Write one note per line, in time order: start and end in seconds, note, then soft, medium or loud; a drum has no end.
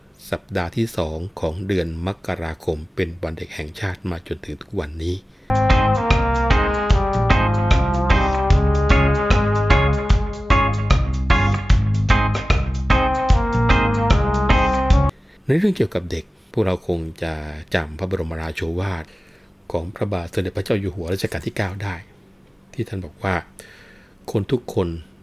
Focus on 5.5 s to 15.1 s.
5.50 5.68 G#1 loud
5.50 5.98 C4 loud
5.55 closed hi-hat soft
5.55 cabasa soft
5.70 5.93 G#1 medium
5.70 5.85 C4 medium
5.70 5.85 D#4 medium
5.70 5.86 G#4 medium
5.70 5.86 C5 medium
5.70 kick loud
5.70 closed hi-hat medium
5.70 cabasa medium
5.94 6.55 A#3 loud
5.94 closed hi-hat soft
5.94 cabasa medium
6.10 6.70 C2 medium
6.10 kick loud
6.10 cross-stick loud
6.10 closed hi-hat medium
6.10 cabasa medium
6.35 closed hi-hat medium
6.35 cabasa soft
6.50 6.92 G#3 loud
6.50 6.66 C4 medium
6.50 6.66 D#4 medium
6.50 6.66 G#4 medium
6.50 6.66 C5 medium
6.50 kick medium
6.50 closed hi-hat medium
6.50 cabasa soft
6.74 cabasa medium
6.90 7.34 G3 medium
6.90 kick loud
6.90 closed hi-hat medium
6.90 cabasa medium
7.13 7.29 A#1 medium
7.13 closed hi-hat soft
7.13 cabasa soft
7.30 7.68 G#1 medium
7.30 8.14 F3 medium
7.30 7.45 C4 medium
7.30 7.46 D#4 medium
7.30 7.46 G#4 medium
7.30 7.46 C5 medium
7.30 kick medium
7.30 closed hi-hat medium
7.30 cabasa soft
7.54 cabasa medium
7.71 8.47 C2 medium
7.71 kick loud
7.71 cross-stick medium
7.71 closed hi-hat medium
7.71 cabasa medium
7.94 closed hi-hat soft
7.94 cabasa medium
8.10 8.54 G3 medium
8.10 8.25 C4 medium
8.10 8.26 D#4 medium
8.10 8.26 G#4 medium
8.10 8.26 C5 medium
8.10 kick medium
8.10 open hi-hat medium
8.10 cabasa soft
8.33 muted clean electric guitar stroke soft
8.33 closed hi-hat soft
8.33 cabasa medium
8.50 8.87 C#2 medium
8.50 10.92 G#3 loud
8.50 kick loud
8.50 closed hi-hat medium
8.50 cabasa medium
8.74 closed hi-hat medium
8.74 cabasa soft
8.89 9.12 C#2 medium
8.89 9.06 C#4 medium
8.89 9.06 F4 medium
8.89 9.06 G#4 medium
8.89 9.06 C#5 medium
8.89 kick medium
8.89 closed hi-hat medium
8.89 cabasa medium
9.14 closed hi-hat soft
9.14 cabasa medium
9.30 9.68 G#1 medium
9.30 kick medium
9.30 cross-stick loud
9.30 closed hi-hat medium
9.30 cabasa medium
9.55 closed hi-hat soft
9.55 cabasa soft
9.70 9.93 C#2 medium
9.70 9.86 C#4 medium
9.70 9.86 F4 medium
9.70 9.86 G#4 medium
9.70 9.86 C#5 medium
9.70 kick medium
9.70 closed hi-hat medium
9.70 cabasa medium
9.93 closed hi-hat soft
9.93 cabasa medium
10.09 kick loud
10.09 closed hi-hat medium
10.09 cabasa medium
10.33 closed hi-hat soft
10.33 cabasa medium
10.50 10.88 G#1 medium
10.50 10.66 C#4 medium
10.50 10.66 F4 medium
10.50 10.66 G#4 medium
10.50 10.66 C#5 medium
10.50 kick medium
10.50 closed hi-hat medium
10.50 cabasa soft
10.73 closed hi-hat soft
10.73 cabasa medium
10.90 11.28 C2 medium
10.90 kick loud
10.90 cross-stick medium
10.90 closed hi-hat medium
10.90 cabasa medium
11.13 closed hi-hat soft
11.13 cabasa medium
11.30 11.52 G1 medium
11.30 11.45 C#4 medium
11.30 11.46 F4 medium
11.30 11.46 G#4 medium
11.30 11.46 C#5 medium
11.30 kick medium
11.30 open hi-hat medium
11.30 cabasa soft
11.52 muted clean electric guitar stroke medium
11.52 closed hi-hat soft
11.52 cabasa medium
11.70 12.08 G#1 medium
11.70 kick medium
11.70 closed hi-hat medium
11.70 cabasa medium
11.94 closed hi-hat soft
11.94 cabasa soft
12.09 12.32 G#1 medium
12.09 12.25 C4 medium
12.09 12.26 D#4 medium
12.09 12.26 G#4 medium
12.09 12.26 C5 medium
12.09 kick medium
12.09 closed hi-hat medium
12.09 cabasa medium
12.34 cross-stick medium
12.34 closed hi-hat soft
12.34 cabasa medium
12.50 13.10 C2 medium
12.50 kick loud
12.50 cross-stick loud
12.50 closed hi-hat medium
12.50 cabasa medium
12.74 closed hi-hat soft
12.74 cabasa soft
12.90 13.05 C4 medium
12.90 13.35 C4 medium
12.90 13.06 D#4 medium
12.90 13.06 G#4 medium
12.90 13.06 C5 medium
12.90 kick medium
12.90 closed hi-hat medium
12.90 cabasa medium
13.14 cabasa medium
13.29 kick loud
13.29 closed hi-hat medium
13.29 cabasa medium
13.34 14.14 A#3 medium
13.53 13.69 A#1 medium
13.53 closed hi-hat soft
13.53 cabasa medium
13.69 14.07 G#1 medium
13.69 13.85 C4 medium
13.69 13.85 D#4 medium
13.69 13.86 G#4 medium
13.69 13.86 C5 medium
13.69 kick medium
13.69 closed hi-hat medium
13.69 cabasa soft
13.94 cabasa medium
14.10 14.87 C2 medium
14.10 14.54 G#3 medium
14.10 kick loud
14.10 cross-stick medium
14.10 closed hi-hat medium
14.10 cabasa medium
14.34 closed hi-hat medium
14.34 cabasa medium
14.49 14.65 C4 medium
14.49 14.92 C4 medium
14.49 14.65 D#4 medium
14.49 14.65 G#4 medium
14.49 14.66 C5 medium
14.49 kick medium
14.49 open hi-hat medium
14.49 cabasa soft
14.73 muted clean electric guitar stroke soft
14.73 closed hi-hat soft
14.73 cabasa medium
14.90 15.10 C#2 loud
14.90 15.10 C#4 loud
14.90 kick medium
14.90 closed hi-hat medium
14.90 cabasa medium